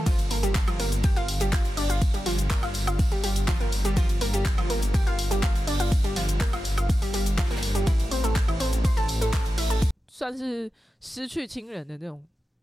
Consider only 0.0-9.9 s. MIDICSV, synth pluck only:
0, 0, Header, 1, 2, 480
1, 0, Start_track
1, 0, Tempo, 487805
1, 63, Time_signature, 4, 2, 24, 8
1, 9748, End_track
2, 0, Start_track
2, 0, Title_t, "Synth pluck"
2, 0, Program_c, 0, 84
2, 62, Note_on_c, 0, 53, 105
2, 62, Note_on_c, 0, 65, 70
2, 137, Note_off_c, 0, 53, 0
2, 137, Note_off_c, 0, 65, 0
2, 302, Note_on_c, 0, 58, 74
2, 302, Note_on_c, 0, 70, 54
2, 377, Note_off_c, 0, 58, 0
2, 377, Note_off_c, 0, 70, 0
2, 424, Note_on_c, 0, 67, 55
2, 425, Note_on_c, 0, 55, 77
2, 468, Note_off_c, 0, 55, 0
2, 468, Note_off_c, 0, 67, 0
2, 666, Note_on_c, 0, 53, 76
2, 666, Note_on_c, 0, 65, 53
2, 709, Note_off_c, 0, 53, 0
2, 709, Note_off_c, 0, 65, 0
2, 783, Note_on_c, 0, 58, 78
2, 783, Note_on_c, 0, 70, 55
2, 858, Note_off_c, 0, 58, 0
2, 858, Note_off_c, 0, 70, 0
2, 1022, Note_on_c, 0, 67, 86
2, 1022, Note_on_c, 0, 79, 60
2, 1067, Note_off_c, 0, 67, 0
2, 1067, Note_off_c, 0, 79, 0
2, 1145, Note_on_c, 0, 65, 102
2, 1145, Note_on_c, 0, 77, 71
2, 1217, Note_off_c, 0, 65, 0
2, 1217, Note_off_c, 0, 77, 0
2, 1385, Note_on_c, 0, 55, 78
2, 1385, Note_on_c, 0, 67, 53
2, 1428, Note_off_c, 0, 55, 0
2, 1428, Note_off_c, 0, 67, 0
2, 1503, Note_on_c, 0, 77, 57
2, 1504, Note_on_c, 0, 65, 84
2, 1615, Note_off_c, 0, 65, 0
2, 1615, Note_off_c, 0, 77, 0
2, 1743, Note_on_c, 0, 74, 54
2, 1744, Note_on_c, 0, 62, 79
2, 1818, Note_off_c, 0, 62, 0
2, 1818, Note_off_c, 0, 74, 0
2, 1867, Note_on_c, 0, 65, 81
2, 1867, Note_on_c, 0, 77, 54
2, 1909, Note_off_c, 0, 65, 0
2, 1909, Note_off_c, 0, 77, 0
2, 2106, Note_on_c, 0, 55, 77
2, 2106, Note_on_c, 0, 67, 54
2, 2213, Note_off_c, 0, 55, 0
2, 2213, Note_off_c, 0, 67, 0
2, 2224, Note_on_c, 0, 53, 79
2, 2224, Note_on_c, 0, 65, 54
2, 2298, Note_off_c, 0, 53, 0
2, 2298, Note_off_c, 0, 65, 0
2, 2463, Note_on_c, 0, 58, 84
2, 2464, Note_on_c, 0, 70, 57
2, 2508, Note_off_c, 0, 58, 0
2, 2508, Note_off_c, 0, 70, 0
2, 2586, Note_on_c, 0, 65, 75
2, 2586, Note_on_c, 0, 77, 53
2, 2657, Note_off_c, 0, 65, 0
2, 2657, Note_off_c, 0, 77, 0
2, 2827, Note_on_c, 0, 65, 75
2, 2827, Note_on_c, 0, 77, 53
2, 2869, Note_off_c, 0, 65, 0
2, 2869, Note_off_c, 0, 77, 0
2, 3067, Note_on_c, 0, 55, 77
2, 3067, Note_on_c, 0, 67, 53
2, 3173, Note_off_c, 0, 55, 0
2, 3173, Note_off_c, 0, 67, 0
2, 3184, Note_on_c, 0, 55, 80
2, 3184, Note_on_c, 0, 67, 56
2, 3295, Note_off_c, 0, 55, 0
2, 3295, Note_off_c, 0, 67, 0
2, 3423, Note_on_c, 0, 65, 71
2, 3424, Note_on_c, 0, 53, 101
2, 3498, Note_off_c, 0, 53, 0
2, 3498, Note_off_c, 0, 65, 0
2, 3547, Note_on_c, 0, 58, 77
2, 3547, Note_on_c, 0, 70, 55
2, 3617, Note_off_c, 0, 58, 0
2, 3618, Note_off_c, 0, 70, 0
2, 3787, Note_on_c, 0, 55, 79
2, 3787, Note_on_c, 0, 67, 54
2, 3858, Note_off_c, 0, 55, 0
2, 3858, Note_off_c, 0, 67, 0
2, 3904, Note_on_c, 0, 65, 74
2, 3905, Note_on_c, 0, 53, 104
2, 3978, Note_off_c, 0, 53, 0
2, 3978, Note_off_c, 0, 65, 0
2, 4145, Note_on_c, 0, 58, 76
2, 4145, Note_on_c, 0, 70, 55
2, 4218, Note_off_c, 0, 58, 0
2, 4219, Note_off_c, 0, 70, 0
2, 4266, Note_on_c, 0, 67, 55
2, 4267, Note_on_c, 0, 55, 79
2, 4309, Note_off_c, 0, 55, 0
2, 4309, Note_off_c, 0, 67, 0
2, 4506, Note_on_c, 0, 53, 78
2, 4507, Note_on_c, 0, 65, 55
2, 4549, Note_off_c, 0, 53, 0
2, 4549, Note_off_c, 0, 65, 0
2, 4624, Note_on_c, 0, 58, 79
2, 4624, Note_on_c, 0, 70, 56
2, 4698, Note_off_c, 0, 58, 0
2, 4698, Note_off_c, 0, 70, 0
2, 4862, Note_on_c, 0, 79, 59
2, 4863, Note_on_c, 0, 67, 84
2, 4907, Note_off_c, 0, 79, 0
2, 4908, Note_off_c, 0, 67, 0
2, 4985, Note_on_c, 0, 65, 101
2, 4986, Note_on_c, 0, 77, 71
2, 5057, Note_off_c, 0, 65, 0
2, 5057, Note_off_c, 0, 77, 0
2, 5224, Note_on_c, 0, 55, 78
2, 5225, Note_on_c, 0, 67, 53
2, 5268, Note_off_c, 0, 55, 0
2, 5268, Note_off_c, 0, 67, 0
2, 5342, Note_on_c, 0, 65, 83
2, 5342, Note_on_c, 0, 77, 60
2, 5454, Note_off_c, 0, 65, 0
2, 5454, Note_off_c, 0, 77, 0
2, 5582, Note_on_c, 0, 62, 77
2, 5582, Note_on_c, 0, 74, 55
2, 5657, Note_off_c, 0, 62, 0
2, 5657, Note_off_c, 0, 74, 0
2, 5706, Note_on_c, 0, 65, 81
2, 5706, Note_on_c, 0, 77, 56
2, 5749, Note_off_c, 0, 65, 0
2, 5749, Note_off_c, 0, 77, 0
2, 5946, Note_on_c, 0, 55, 78
2, 5946, Note_on_c, 0, 67, 55
2, 6053, Note_off_c, 0, 55, 0
2, 6053, Note_off_c, 0, 67, 0
2, 6063, Note_on_c, 0, 53, 75
2, 6063, Note_on_c, 0, 65, 54
2, 6138, Note_off_c, 0, 53, 0
2, 6138, Note_off_c, 0, 65, 0
2, 6303, Note_on_c, 0, 58, 83
2, 6303, Note_on_c, 0, 70, 59
2, 6348, Note_off_c, 0, 58, 0
2, 6348, Note_off_c, 0, 70, 0
2, 6427, Note_on_c, 0, 65, 77
2, 6427, Note_on_c, 0, 77, 54
2, 6498, Note_off_c, 0, 65, 0
2, 6498, Note_off_c, 0, 77, 0
2, 6666, Note_on_c, 0, 77, 52
2, 6667, Note_on_c, 0, 65, 76
2, 6709, Note_off_c, 0, 65, 0
2, 6709, Note_off_c, 0, 77, 0
2, 6906, Note_on_c, 0, 67, 54
2, 6907, Note_on_c, 0, 55, 76
2, 7013, Note_off_c, 0, 55, 0
2, 7013, Note_off_c, 0, 67, 0
2, 7024, Note_on_c, 0, 55, 79
2, 7024, Note_on_c, 0, 67, 55
2, 7135, Note_off_c, 0, 55, 0
2, 7135, Note_off_c, 0, 67, 0
2, 7263, Note_on_c, 0, 53, 103
2, 7263, Note_on_c, 0, 65, 73
2, 7338, Note_off_c, 0, 53, 0
2, 7338, Note_off_c, 0, 65, 0
2, 7386, Note_on_c, 0, 58, 78
2, 7386, Note_on_c, 0, 70, 52
2, 7457, Note_off_c, 0, 58, 0
2, 7457, Note_off_c, 0, 70, 0
2, 7626, Note_on_c, 0, 55, 79
2, 7626, Note_on_c, 0, 67, 55
2, 7697, Note_off_c, 0, 55, 0
2, 7697, Note_off_c, 0, 67, 0
2, 7743, Note_on_c, 0, 52, 104
2, 7743, Note_on_c, 0, 64, 71
2, 7817, Note_off_c, 0, 52, 0
2, 7818, Note_off_c, 0, 64, 0
2, 7983, Note_on_c, 0, 72, 54
2, 7984, Note_on_c, 0, 60, 76
2, 8058, Note_off_c, 0, 60, 0
2, 8058, Note_off_c, 0, 72, 0
2, 8106, Note_on_c, 0, 69, 54
2, 8107, Note_on_c, 0, 57, 78
2, 8149, Note_off_c, 0, 57, 0
2, 8149, Note_off_c, 0, 69, 0
2, 8346, Note_on_c, 0, 52, 78
2, 8346, Note_on_c, 0, 64, 54
2, 8389, Note_off_c, 0, 52, 0
2, 8389, Note_off_c, 0, 64, 0
2, 8463, Note_on_c, 0, 60, 77
2, 8463, Note_on_c, 0, 72, 55
2, 8538, Note_off_c, 0, 60, 0
2, 8538, Note_off_c, 0, 72, 0
2, 8703, Note_on_c, 0, 72, 85
2, 8703, Note_on_c, 0, 84, 61
2, 8748, Note_off_c, 0, 72, 0
2, 8748, Note_off_c, 0, 84, 0
2, 8825, Note_on_c, 0, 69, 102
2, 8825, Note_on_c, 0, 81, 72
2, 8897, Note_off_c, 0, 69, 0
2, 8897, Note_off_c, 0, 81, 0
2, 9066, Note_on_c, 0, 57, 77
2, 9066, Note_on_c, 0, 69, 56
2, 9109, Note_off_c, 0, 57, 0
2, 9109, Note_off_c, 0, 69, 0
2, 9183, Note_on_c, 0, 69, 83
2, 9184, Note_on_c, 0, 81, 60
2, 9295, Note_off_c, 0, 69, 0
2, 9295, Note_off_c, 0, 81, 0
2, 9424, Note_on_c, 0, 64, 79
2, 9424, Note_on_c, 0, 76, 56
2, 9498, Note_off_c, 0, 64, 0
2, 9498, Note_off_c, 0, 76, 0
2, 9547, Note_on_c, 0, 69, 78
2, 9547, Note_on_c, 0, 81, 54
2, 9589, Note_off_c, 0, 69, 0
2, 9589, Note_off_c, 0, 81, 0
2, 9748, End_track
0, 0, End_of_file